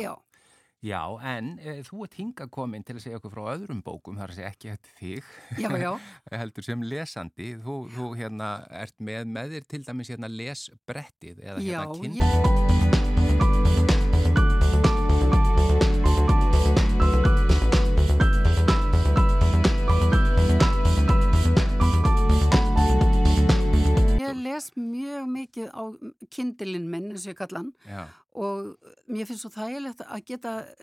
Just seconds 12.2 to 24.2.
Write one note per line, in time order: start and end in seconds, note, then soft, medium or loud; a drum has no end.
12.20 12.30 E2 medium
12.20 22.01 D3 medium
12.20 14.33 G3 medium
12.20 14.33 B3 medium
12.20 12.43 E4 medium
12.20 14.33 B4 medium
12.20 12.44 F#5 medium
12.20 12.45 A5 medium
12.20 open hi-hat loud
12.33 12.42 E2 medium
12.33 closed hi-hat medium
12.44 14.35 D4 medium
12.44 13.37 G5 medium
12.44 13.40 B5 medium
12.44 kick loud
12.44 closed hi-hat medium
12.56 closed hi-hat medium
12.69 12.78 E2 loud
12.69 open hi-hat loud
12.81 12.90 E2 medium
12.81 closed hi-hat medium
12.93 kick loud
12.93 snare loud
12.93 clap loud
12.93 closed hi-hat medium
13.05 closed hi-hat medium
13.17 13.26 E2 loud
13.17 open hi-hat loud
13.29 13.38 D2 medium
13.29 closed hi-hat soft
13.40 14.09 B5 medium
13.40 14.08 D6 medium
13.40 kick loud
13.40 closed hi-hat medium
13.53 closed hi-hat medium
13.65 13.74 E2 medium
13.65 open hi-hat loud
13.77 13.86 E2 medium
13.77 closed hi-hat medium
13.89 kick loud
13.89 snare loud
13.89 clap loud
13.89 closed hi-hat medium
14.01 closed hi-hat medium
14.13 14.22 E2 medium
14.13 open hi-hat loud
14.25 14.34 E2 medium
14.25 closed hi-hat medium
14.36 18.17 F#3 medium
14.36 18.17 A3 medium
14.36 18.17 F#4 medium
14.36 16.27 A4 medium
14.36 14.82 D6 medium
14.36 14.86 F#6 loud
14.36 kick loud
14.36 closed hi-hat medium
14.50 closed hi-hat medium
14.61 14.70 D2 loud
14.61 open hi-hat loud
14.73 14.82 D2 medium
14.73 closed hi-hat medium
14.84 15.30 A5 medium
14.84 15.30 D6 loud
14.84 kick loud
14.84 snare loud
14.84 clap loud
14.84 closed hi-hat medium
14.97 closed hi-hat medium
15.09 15.18 D2 medium
15.09 open hi-hat loud
15.21 15.30 C2 medium
15.21 closed hi-hat medium
15.32 16.01 A5 medium
15.32 16.07 D6 loud
15.32 kick loud
15.32 closed hi-hat medium
15.45 closed hi-hat medium
15.57 15.66 D2 loud
15.57 open hi-hat loud
15.69 15.78 D2 medium
15.69 closed hi-hat medium
15.81 kick loud
15.81 snare loud
15.81 clap loud
15.81 closed hi-hat medium
15.94 closed hi-hat medium
16.04 16.14 D2 loud
16.04 16.28 A5 medium
16.04 16.29 C6 medium
16.04 open hi-hat loud
16.17 16.26 D2 medium
16.17 closed hi-hat medium
16.28 18.19 B4 medium
16.28 16.98 A5 medium
16.28 16.96 D6 medium
16.28 kick loud
16.28 closed hi-hat medium
16.41 closed hi-hat medium
16.53 16.62 D2 loud
16.53 open hi-hat loud
16.65 16.74 D2 medium
16.65 closed hi-hat medium
16.77 kick loud
16.77 snare loud
16.77 clap loud
16.77 closed hi-hat medium
16.89 closed hi-hat medium
17.00 17.10 D2 loud
17.00 17.24 C6 medium
17.00 17.23 E6 loud
17.00 open hi-hat medium
17.13 17.22 C2 medium
17.13 closed hi-hat soft
17.24 17.93 D6 medium
17.24 17.92 F#6 medium
17.24 kick loud
17.24 closed hi-hat medium
17.37 closed hi-hat medium
17.49 17.58 D2 loud
17.49 snare medium
17.49 open hi-hat loud
17.61 17.70 A1 medium
17.61 closed hi-hat medium
17.73 kick loud
17.73 snare loud
17.73 clap loud
17.73 closed hi-hat medium
17.85 closed hi-hat medium
17.97 18.06 D2 medium
17.97 open hi-hat loud
18.09 18.18 D2 medium
18.09 closed hi-hat medium
18.20 22.01 G3 medium
18.20 22.01 B3 medium
18.20 22.01 E4 medium
18.20 22.01 B4 medium
18.20 18.66 E6 medium
18.20 18.65 G6 loud
18.20 kick loud
18.20 closed hi-hat medium
18.33 closed hi-hat medium
18.45 18.54 E2 loud
18.45 open hi-hat loud
18.57 18.66 E2 medium
18.57 closed hi-hat medium
18.68 19.14 B5 medium
18.68 19.14 E6 loud
18.68 kick loud
18.68 snare loud
18.68 clap loud
18.68 closed hi-hat medium
18.81 closed hi-hat soft
18.93 19.02 E2 medium
18.93 open hi-hat loud
19.05 19.14 D2 medium
19.05 closed hi-hat medium
19.16 19.85 B5 medium
19.16 19.84 E6 loud
19.16 kick loud
19.16 closed hi-hat medium
19.29 closed hi-hat medium
19.41 19.50 E2 medium
19.41 open hi-hat loud
19.53 19.62 E2 medium
19.53 closed hi-hat medium
19.65 kick loud
19.65 snare loud
19.65 clap loud
19.65 closed hi-hat medium
19.78 closed hi-hat medium
19.88 19.98 E2 medium
19.88 20.12 B5 medium
19.88 20.13 D6 medium
19.88 open hi-hat loud
20.01 20.10 E2 medium
20.01 closed hi-hat medium
20.12 20.58 E6 medium
20.12 20.62 G6 loud
20.12 kick loud
20.12 closed hi-hat medium
20.25 closed hi-hat medium
20.37 20.46 E2 loud
20.37 open hi-hat loud
20.49 20.58 E2 medium
20.49 closed hi-hat medium
20.60 21.06 B5 medium
20.60 21.06 E6 loud
20.60 kick loud
20.60 snare loud
20.60 clap loud
20.60 closed hi-hat medium
20.73 closed hi-hat medium
20.85 20.94 E2 loud
20.85 open hi-hat loud
20.97 21.06 D2 medium
20.97 closed hi-hat medium
21.08 21.77 B5 medium
21.08 21.83 E6 loud
21.08 kick loud
21.08 closed hi-hat medium
21.21 closed hi-hat medium
21.33 21.42 E2 loud
21.33 open hi-hat loud
21.45 21.54 E2 medium
21.45 closed hi-hat medium
21.57 kick loud
21.57 snare loud
21.57 clap loud
21.57 closed hi-hat medium
21.69 closed hi-hat medium
21.80 21.90 E2 medium
21.80 22.04 B5 medium
21.80 22.02 D6 medium
21.80 open hi-hat loud
21.93 22.02 E2 medium
21.93 closed hi-hat medium
22.04 24.18 D3 medium
22.04 24.18 F#3 medium
22.04 24.18 A3 medium
22.04 23.95 F#4 medium
22.04 24.18 A4 medium
22.04 22.50 A5 medium
22.04 22.49 D6 loud
22.04 kick loud
22.04 closed hi-hat medium
22.17 closed hi-hat medium
22.29 22.38 D2 loud
22.29 open hi-hat loud
22.41 22.50 D2 medium
22.41 closed hi-hat medium
22.52 22.76 F#5 medium
22.52 22.75 B5 medium
22.52 kick loud
22.52 snare loud
22.52 clap loud
22.52 closed hi-hat medium
22.65 closed hi-hat medium
22.76 22.86 D2 medium
22.76 24.18 F#5 medium
22.76 24.18 A5 medium
22.76 open hi-hat loud
22.89 22.98 C2 medium
22.89 closed hi-hat medium
23.01 kick loud
23.01 closed hi-hat medium
23.13 closed hi-hat medium
23.25 23.34 D2 loud
23.25 open hi-hat loud
23.36 23.46 D2 medium
23.36 closed hi-hat medium
23.49 kick loud
23.49 snare loud
23.49 clap loud
23.49 closed hi-hat medium
23.60 closed hi-hat medium
23.73 23.82 D2 loud
23.73 open hi-hat loud
23.85 23.94 D2 medium
23.85 closed hi-hat medium
23.97 24.18 E4 medium
23.97 kick loud
23.97 closed hi-hat medium
24.08 closed hi-hat medium